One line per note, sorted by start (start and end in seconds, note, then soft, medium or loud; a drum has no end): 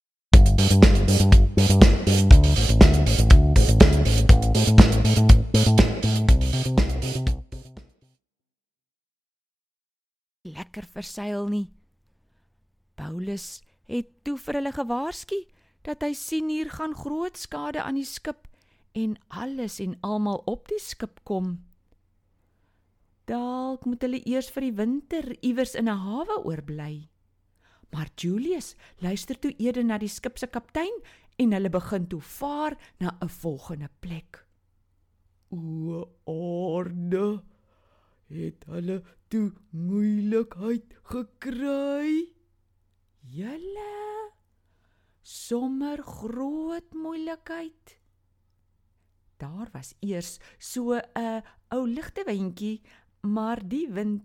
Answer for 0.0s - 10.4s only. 0.34 0.55 G1 loud
0.34 kick loud
0.34 closed hi-hat medium
0.46 closed hi-hat medium
0.58 0.69 G2 medium
0.58 open hi-hat loud
0.70 0.81 G2 medium
0.70 closed hi-hat medium
0.83 1.04 G1 medium
0.83 kick loud
0.83 snare loud
0.83 closed hi-hat medium
0.95 closed hi-hat soft
1.07 1.18 G2 medium
1.07 open hi-hat loud
1.20 1.31 G2 medium
1.20 closed hi-hat medium
1.32 1.43 G1 medium
1.32 kick loud
1.32 closed hi-hat medium
1.57 1.68 G2 medium
1.57 open hi-hat loud
1.69 1.80 G2 medium
1.69 closed hi-hat medium
1.82 1.92 G1 medium
1.82 kick loud
1.82 snare loud
1.82 closed hi-hat medium
2.07 2.28 G2 medium
2.07 open hi-hat loud
2.18 closed hi-hat medium
2.31 2.52 D2 loud
2.31 kick loud
2.31 closed hi-hat medium
2.44 open hi-hat medium
2.56 2.67 A1 medium
2.56 open hi-hat loud
2.69 2.79 A1 medium
2.69 closed hi-hat medium
2.81 3.03 D2 medium
2.81 kick loud
2.81 snare loud
2.81 closed hi-hat medium
2.94 closed hi-hat medium
3.06 3.17 A1 medium
3.06 open hi-hat loud
3.18 3.29 A1 medium
3.18 closed hi-hat medium
3.30 3.52 D2 medium
3.30 kick loud
3.30 closed hi-hat medium
3.56 3.66 A1 medium
3.56 kick medium
3.56 open hi-hat loud
3.68 3.78 A1 medium
3.68 closed hi-hat medium
3.80 4.02 D2 medium
3.80 kick loud
3.80 snare loud
3.80 closed hi-hat medium
3.93 closed hi-hat medium
4.05 4.26 A1 medium
4.05 open hi-hat loud
4.18 closed hi-hat medium
4.29 4.51 A1 medium
4.29 kick loud
4.29 closed hi-hat medium
4.42 closed hi-hat medium
4.55 4.65 A2 medium
4.55 open hi-hat loud
4.67 4.78 A2 medium
4.67 closed hi-hat medium
4.78 5.00 A1 medium
4.78 kick loud
4.78 snare loud
4.78 closed hi-hat medium
4.92 closed hi-hat medium
5.04 5.15 A2 medium
5.04 open hi-hat loud
5.16 5.27 A2 medium
5.16 closed hi-hat medium
5.29 5.40 A1 medium
5.29 kick loud
5.29 closed hi-hat loud
5.54 5.64 A2 medium
5.54 open hi-hat loud
5.66 5.77 A2 loud
5.66 closed hi-hat medium
5.78 5.89 A1 medium
5.78 kick loud
5.78 snare loud
5.78 closed hi-hat medium
6.03 6.25 A2 medium
6.03 open hi-hat medium
6.16 closed hi-hat medium
6.29 6.50 C2 loud
6.29 kick loud
6.29 closed hi-hat medium
6.41 open hi-hat medium
6.53 6.64 C3 medium
6.53 open hi-hat loud
6.65 6.76 C3 medium
6.65 closed hi-hat medium
6.78 6.99 C2 medium
6.78 kick loud
6.78 snare loud
6.78 closed hi-hat medium
6.89 closed hi-hat medium
7.02 7.13 C3 medium
7.02 open hi-hat loud
7.15 7.26 C3 medium
7.15 closed hi-hat medium
7.27 7.38 C2 loud
7.27 kick loud
7.27 closed hi-hat medium
7.52 7.63 C3 medium
7.52 kick medium
7.52 open hi-hat loud
7.65 7.75 C3 medium
7.65 closed hi-hat medium
7.77 7.88 C2 medium
7.77 kick loud
7.77 snare loud
7.77 closed hi-hat medium
7.89 closed hi-hat medium
8.01 8.12 C3 medium
8.01 open hi-hat loud
8.15 closed hi-hat medium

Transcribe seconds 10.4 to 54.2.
lekker vir seil nie. Paulus het toe vir hulle gewaarsku dat hy sien hier gaan groot skade aan die skip en alles en almal op die skip kom. Dalk moet hulle eers vir die winter iewers in 'n hawe oorbly. Maar Julius luister toe eerder na die skip se kaptein en hulle begin toe vaar na 'n volgende plek. O, orde het hulle toe moeilikheid gekry. Julle sommer groot moeilikheid. Daar was eers so 'n ou ligte windjie, maar die wind